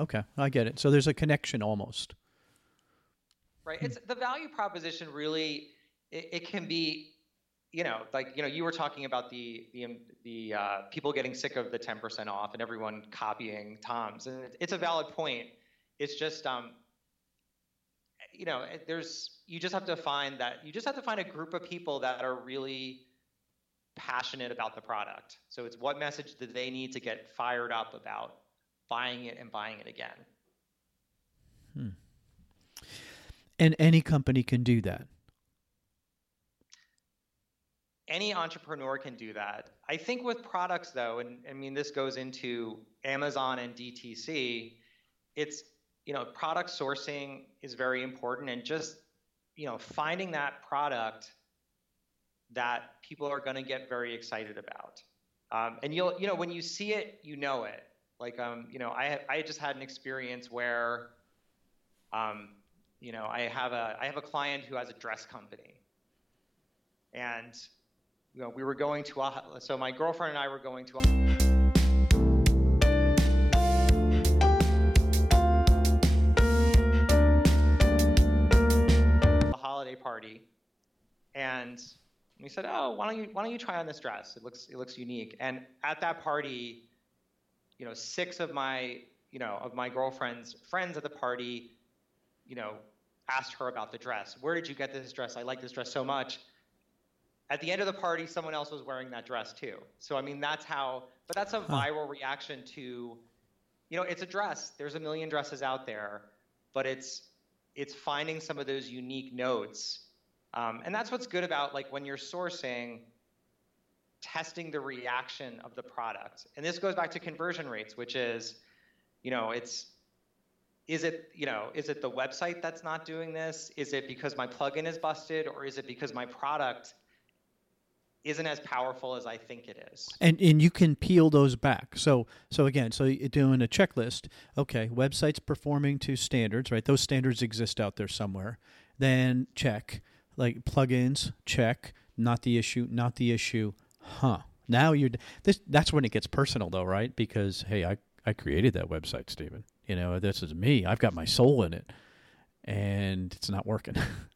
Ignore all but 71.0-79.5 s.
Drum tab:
HH |x-x-x-x-x-x-x-o-|x-x-x-xxx-xxx-o-|x-x-x-xxx-xx----|
SD |----o-------o-o-|----o-------o-o-|----o-------o---|
T2 |----------------|----------------|--------------o-|
FT |----------------|----------------|---------------o|
BD |o-----o-o-o---o-|o-----o-o-o---o-|o-----o-o-o-----|